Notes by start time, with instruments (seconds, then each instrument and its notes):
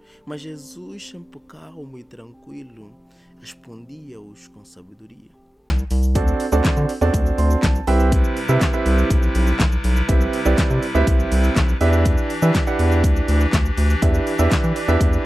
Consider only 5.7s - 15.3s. Already playing: analog synth bass C2
5.79 shaker
5.91 analog synth bass C2, open hi-hat, shaker
6.03 shaker
6.15 analog synth bass D2, grand piano C4 D4 F#4 A4 D5, kick, closed hi-hat, shaker
6.28 shaker
6.40 open hi-hat, shaker
6.52 analog synth bass D2, grand piano C4 D4 F#4 A4 D5, shaker
6.65 analog synth bass D3, kick, snare, clap, closed hi-hat, shaker
6.77 analog synth bass D3, shaker
6.89 open hi-hat, shaker
7.01 analog synth bass E2, grand piano C4 D4 F#4 A4 D5, shaker
7.14 analog synth bass D2, kick, closed hi-hat, shaker
7.26 shaker
7.38 analog synth bass D2, grand piano C6, open hi-hat, shaker
7.51 shaker
7.63 analog synth bass C2, grand piano A5, kick, snare, clap, closed hi-hat, shaker
7.75 shaker
7.87 analog synth bass C2, grand piano C4 E4 G4 B4 E5 G5, open hi-hat, shaker
8.00 shaker
8.12 pipe organ C3 G3 E4 B4, kick, closed hi-hat, shaker
8.24 shaker
8.37 open hi-hat, shaker
8.49 analog synth bass C3, grand piano C4 E4 G4 B4 E5, shaker
8.61 kick, snare, clap, closed hi-hat, shaker
8.73 grand piano C4 E4 G4 B4 E5, shaker
8.86 analog synth bass C2, open hi-hat, shaker
8.98 shaker
9.10 analog synth bass B1, kick, closed hi-hat, shaker
9.23 shaker
9.35 analog synth bass B1, open hi-hat, shaker
9.47 shaker
9.60 analog synth bass B1, kick, snare, clap, closed hi-hat, shaker
9.72 shaker
9.84 analog synth bass B1, open hi-hat, shaker
9.96 shaker
10.09 analog synth bass C2, grand piano C4 E4 G4 B4 E5, kick, closed hi-hat, shaker
10.21 shaker
10.33 open hi-hat, shaker
10.45 analog synth bass C2, grand piano C4 E4 G4 B4 D5, shaker
10.58 analog synth bass C3, kick, snare, clap, closed hi-hat, shaker
10.70 analog synth bass C3, shaker
10.83 open hi-hat, shaker
10.95 analog synth bass D2, grand piano C4 E4 G4 B4 E5, shaker
11.07 analog synth bass C2, kick, closed hi-hat, shaker
11.20 shaker
11.32 analog synth bass C2, open hi-hat, shaker
11.44 shaker
11.56 analog synth bass B1, kick, snare, clap, closed hi-hat, shaker
11.69 shaker
11.81 analog synth bass E2, pipe organ E3 D4 G4, grand piano D4 E4 G4 B4 E5, open hi-hat, shaker
11.93 shaker
12.05 kick, closed hi-hat, shaker
12.18 shaker
12.30 open hi-hat, shaker
12.42 analog synth bass E3, grand piano D4 E4 G4 B4 E5, shaker
12.55 kick, snare, clap, closed hi-hat, shaker
12.67 grand piano D4 E4 G4 B4 F#5, shaker
12.79 analog synth bass E2, open hi-hat, shaker
12.92 shaker
13.04 analog synth bass D2, kick, closed hi-hat, shaker
13.16 shaker
13.28 analog synth bass D2, open hi-hat, shaker
13.41 shaker
13.53 analog synth bass D2, kick, snare, clap, closed hi-hat, shaker
13.65 shaker
13.78 analog synth bass D2, open hi-hat, shaker
13.90 shaker
14.02 analog synth bass E2, grand piano D4 E4 G4 B4 E5, kick, closed hi-hat, shaker
14.14 shaker
14.27 open hi-hat, shaker
14.39 analog synth bass E2, grand piano D4 E4 G4 B4 E5, shaker
14.51 analog synth bass E3, kick, snare, clap, closed hi-hat, shaker
14.64 analog synth bass E3, shaker
14.76 grand piano D5, open hi-hat, shaker
14.88 analog synth bass E2, grand piano D4 E4 G4 B4 E5, shaker
15.01 analog synth bass E2, grand piano E5, kick, closed hi-hat, shaker
15.13 shaker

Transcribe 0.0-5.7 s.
Mas Jesus, sempre calmo e tranquilo, respondia-os com sabedoria.